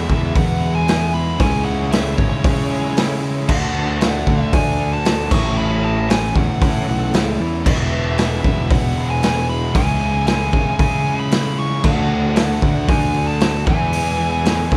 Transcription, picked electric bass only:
0.10 0.34 E2 medium
0.36 1.36 E2 loud
1.40 2.14 C#2 loud
2.18 2.31 G#1 medium
2.45 3.45 C#3 loud
3.49 4.23 D2 loud
4.28 4.52 D2 loud
4.53 5.27 D2 medium
5.31 6.31 A1 medium
6.36 6.48 E2 medium
6.62 6.86 A2 loud
6.88 7.11 B1 medium
7.14 7.37 C#2 medium
7.40 7.63 E2 medium
7.66 8.40 E1 loud
8.45 8.69 E1 medium
8.71 9.71 E1 loud
9.75 10.49 C#2 loud
10.54 10.66 G#1 medium
10.80 11.80 C#3 loud
11.84 12.58 D2 loud
12.62 12.87 D2 loud
12.89 13.63 D2 loud
13.67 14.68 E2 loud
14.72 14.76 B1 medium

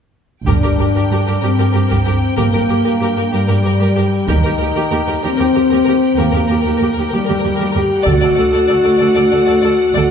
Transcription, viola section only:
0.46 0.53 G4 soft
0.64 0.70 G4 soft
0.80 0.86 G4 soft
0.96 1.02 G4 soft
1.12 1.18 G4 soft
1.28 1.34 G4 soft
1.43 1.49 G4 soft
1.59 1.65 G4 soft
1.74 1.80 G4 soft
1.91 1.97 G4 soft
2.06 2.12 G4 soft
2.37 2.44 G4 soft
2.53 2.60 G4 soft
2.69 2.76 G4 soft
2.84 2.91 G4 soft
3.01 3.07 G4 soft
3.16 3.23 G4 soft
3.32 3.38 G4 soft
3.48 3.54 G4 soft
3.63 3.70 G4 soft
3.79 3.86 G4 soft
3.96 4.02 G4 soft
4.28 4.35 G4 soft
4.45 4.51 G4 soft
4.60 4.66 G4 soft
4.76 4.82 G4 soft
4.92 4.98 G4 soft
5.08 5.14 G4 soft
5.24 5.30 G4 soft
5.39 5.45 G4 soft
5.55 5.62 G4 soft
5.72 5.78 G4 soft
5.89 5.94 G4 soft
6.19 6.25 G4 soft
6.34 6.40 G4 soft
6.51 6.57 G4 soft
6.66 6.72 G4 soft
6.82 6.88 G4 soft
6.98 7.04 G4 soft
7.13 7.19 G4 soft
7.29 7.35 G4 soft
7.45 7.51 G4 soft
7.60 7.66 G4 soft
7.76 7.82 G4 soft
8.06 8.12 A4 soft
8.23 8.29 A4 soft
8.38 8.44 A4 soft
8.53 8.59 A4 soft
8.69 8.76 A4 soft
8.84 8.91 A4 soft
9.00 9.07 A4 soft
9.16 9.23 A4 soft
9.32 9.39 A4 soft
9.48 9.54 A4 soft
9.64 9.70 A4 soft
9.96 10.02 A4 soft

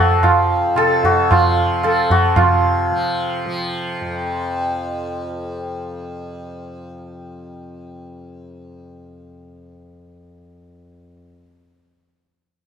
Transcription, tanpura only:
0.00 0.18 F2 medium
0.00 0.75 C3 medium
0.00 1.29 F3 medium
0.19 4.01 F2 medium
0.75 2.36 C3 medium
1.29 1.85 F3 medium
1.85 2.92 F3 medium
2.37 9.52 C3 medium
2.92 3.46 F3 medium
3.46 10.47 F3 medium
4.01 11.16 F2 medium

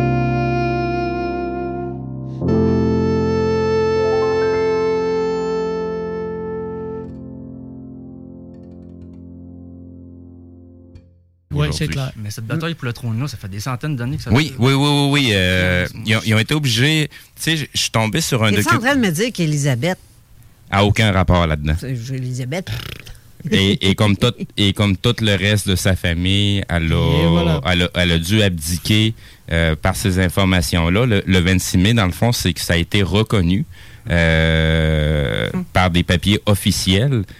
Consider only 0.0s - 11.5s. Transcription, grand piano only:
0.00 2.45 C2 soft
0.00 2.43 C3 soft
0.00 2.45 A#3 soft
0.00 2.46 D4 soft
0.00 2.46 F4 soft
0.00 2.47 A#4 soft
2.41 7.00 F2 medium
2.41 7.04 C3 soft
2.47 7.06 A3 soft
2.47 7.10 E4 soft
2.54 7.12 G4 medium
3.96 8.51 C5 soft
4.04 8.59 E5 soft
4.12 8.67 G5 soft
4.22 8.77 C6 soft
4.31 8.86 E6 soft
4.42 8.96 G6 soft
4.53 9.08 C7 soft

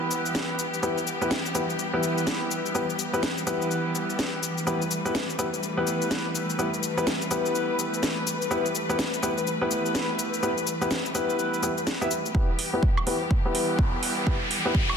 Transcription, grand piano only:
0.00 0.81 B3 medium
0.00 0.80 E4 medium
0.00 0.81 G4 medium
0.00 0.80 B4 loud
0.83 0.95 B3 medium
0.83 0.95 E4 medium
0.83 0.95 G4 medium
0.83 0.95 B4 medium
1.21 1.29 B3 medium
1.21 1.29 E4 medium
1.21 1.29 G4 medium
1.21 1.29 B4 medium
1.55 1.62 B3 medium
1.55 1.62 E4 medium
1.55 1.62 G4 medium
1.55 1.62 B4 medium
1.93 2.73 B3 medium
1.93 2.73 E4 medium
1.93 2.73 G4 medium
1.93 2.73 B4 medium
2.75 2.82 B3 medium
2.75 2.82 E4 medium
2.75 2.82 G4 medium
2.75 2.82 B4 medium
3.13 3.18 B3 medium
3.13 3.18 E4 medium
3.13 3.18 G4 medium
3.13 3.18 B4 medium
3.47 4.64 B3 medium
3.47 4.64 E4 medium
3.47 4.65 G4 medium
3.47 4.65 B4 medium
4.67 4.79 B3 medium
4.67 4.79 E4 medium
4.67 4.79 G4 medium
4.67 4.79 B4 medium
5.05 5.13 B3 medium
5.05 5.13 E4 medium
5.05 5.13 G4 medium
5.05 5.13 B4 medium
5.39 5.46 B3 medium
5.39 5.46 E4 medium
5.39 5.46 G4 medium
5.39 5.46 B4 medium
5.77 6.56 B3 medium
5.77 6.56 E4 medium
5.77 6.56 G4 medium
5.77 6.56 B4 medium
6.59 6.66 B3 medium
6.59 6.66 E4 medium
6.59 6.66 G4 medium
6.59 6.66 B4 medium
6.97 7.02 B3 medium
6.97 7.02 E4 medium
6.97 7.02 G4 medium
6.97 7.02 B4 medium
7.31 8.48 B3 medium
7.31 8.48 E4 medium
7.31 8.48 G4 medium
7.31 8.48 B4 medium
8.51 8.63 B3 medium
8.51 8.63 E4 medium
8.51 8.63 G4 medium
8.51 8.63 B4 medium
8.89 8.97 B3 medium
8.89 8.97 E4 medium
8.89 8.97 G4 medium
8.89 8.97 B4 medium
9.23 9.30 B3 medium
9.23 9.30 E4 medium
9.23 9.30 G4 medium
9.23 9.30 B4 medium
9.61 10.40 B3 medium
9.61 10.40 E4 medium
9.61 10.40 G4 medium
9.61 10.40 B4 medium
10.43 10.50 B3 medium
10.43 10.50 E4 medium
10.43 10.50 G4 medium
10.43 10.50 B4 medium
10.81 10.86 B3 medium
10.81 10.86 E4 medium
10.81 10.86 G4 medium
10.81 10.86 B4 medium
11.15 11.61 B3 medium
11.15 11.61 E4 medium
11.15 11.61 G4 medium
11.15 11.61 B4 loud
11.63 11.70 B3 medium
11.63 11.70 E4 medium
11.63 11.70 G4 medium
11.63 11.70 B4 medium
12.01 12.06 B3 medium
12.01 12.06 E4 medium
12.01 12.06 G4 medium
12.01 12.06 E5 medium
12.35 12.47 B3 medium
12.35 12.47 E4 medium
12.35 12.47 G4 medium
12.35 12.47 B4 medium
12.73 12.81 B3 medium
12.73 12.81 E4 medium
12.73 12.81 G4 medium
12.73 12.81 B4 medium
13.07 13.14 B3 medium
13.07 13.14 E4 medium
13.07 13.14 G4 medium
13.07 13.14 B4 medium
13.45 14.24 B3 medium
13.45 14.24 E4 medium
13.45 14.24 G4 medium
13.45 14.24 B4 medium
14.27 14.34 B3 medium
14.27 14.34 E4 medium
14.27 14.34 G4 medium
14.27 14.34 B4 medium
14.65 14.70 B3 medium
14.65 14.70 E4 medium
14.65 14.70 G4 medium
14.65 14.70 B4 medium

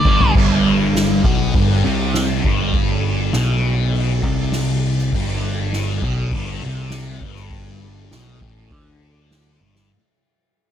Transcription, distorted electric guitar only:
0.05 0.33 G2 medium
0.34 1.23 G2 loud
1.25 1.53 B2 loud
1.55 1.84 G2 loud
1.84 2.43 C3 loud
2.43 3.32 G2 loud
3.33 4.22 B2 loud
4.24 5.12 C3 medium
5.14 6.02 G2 loud
6.04 6.32 B2 loud
6.34 6.62 G2 loud
6.65 7.22 C3 medium
7.24 8.12 G2 loud
8.13 8.41 B2 loud
8.42 8.72 A2 loud
8.72 9.60 D3 loud
9.61 9.90 G2 medium

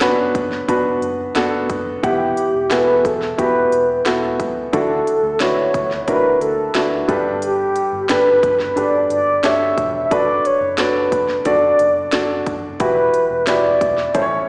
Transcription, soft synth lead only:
2.05 2.73 G4 loud
2.72 3.07 B4 loud
3.06 3.39 A4 medium
3.39 4.02 B4 loud
4.73 5.42 A4 medium
5.40 6.08 C#5 loud
6.09 6.39 B4 medium
6.42 7.05 A4 medium
7.43 8.06 G4 loud
8.11 8.79 B4 medium
8.78 9.11 D5 loud
9.12 9.47 D5 loud
9.45 10.05 E5 medium
10.05 10.14 E5 medium
10.12 10.48 D5 loud
10.46 10.82 C#5 medium
10.80 11.47 B4 medium
11.47 12.43 D5 medium
12.81 13.49 B4 medium
13.48 14.17 D5 loud
14.16 14.48 C#5 loud

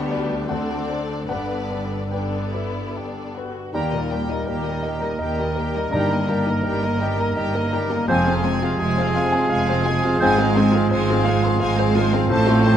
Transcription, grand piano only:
0.00 0.48 D2 medium
0.00 0.51 G4 soft
0.00 0.51 E5 medium
0.11 0.46 D4 soft
0.11 0.48 F#4 soft
0.11 0.46 B4 soft
0.11 0.47 D5 soft
0.49 1.27 D2 soft
0.49 1.25 A4 soft
0.49 1.24 F#5 medium
0.89 1.25 D4 soft
0.89 1.25 C5 soft
1.29 3.71 G2 soft
1.29 2.09 B4 soft
1.29 2.08 F#5 medium
1.72 2.38 G3 soft
2.11 2.79 D4 soft
2.11 2.53 B4 soft
2.11 3.31 G5 soft
2.54 3.19 B4 soft
2.97 3.60 G4 soft
3.37 3.75 B4 soft
3.74 5.90 D#2 soft
3.92 4.22 A#2 soft
4.12 4.41 G3 soft
4.29 4.58 D#4 soft
4.47 4.77 A#4 soft
4.63 4.94 G4 soft
4.83 5.12 D#5 soft
5.00 5.31 A#5 soft
5.19 5.49 D#5 soft
5.39 5.69 G4 soft
5.55 5.86 A#4 soft
5.76 5.94 D#4 soft
5.91 8.04 G2 medium
6.10 6.40 G3 soft
6.29 6.58 A#3 soft
6.46 6.76 D#4 soft
6.63 6.93 A#4 medium
6.83 7.12 D#4 soft
7.02 7.31 D#5 medium
7.20 7.49 A#5 medium
7.37 7.66 D#5 medium
7.55 7.84 A#4 medium
7.73 8.02 D#4 medium
7.90 8.09 A#3 medium
8.08 10.16 F2 medium
8.27 8.56 C3 medium
8.45 8.73 C4 medium
8.62 8.91 F4 medium
8.80 9.08 G#4 medium
8.98 9.26 C5 medium
9.16 9.44 F5 medium
9.32 9.61 G#5 medium
9.50 9.78 F5 medium
9.69 9.97 C5 medium
9.86 10.14 G#4 medium
10.03 10.21 F4 medium
10.22 12.28 G#2 medium
10.38 10.67 G#3 medium
10.56 10.85 C4 medium
10.71 11.01 F4 medium
10.91 11.19 C5 medium
11.10 11.37 F4 medium
11.25 11.53 F5 medium
11.44 11.72 C6 medium
11.60 11.89 F5 medium
11.79 12.07 C5 medium
11.95 12.24 F4 medium
12.13 12.31 C4 medium
12.30 12.76 A2 medium
12.47 12.75 A3 medium
12.66 12.76 C4 medium

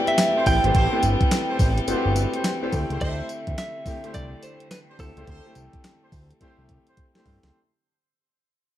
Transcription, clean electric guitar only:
0.08 0.47 E5 loud
0.47 1.56 G5 loud
3.01 3.57 E5 loud
3.58 4.14 E5 loud
4.14 4.44 D5 loud
4.43 4.71 C5 medium
4.71 4.79 B4 medium
5.00 6.94 A4 medium

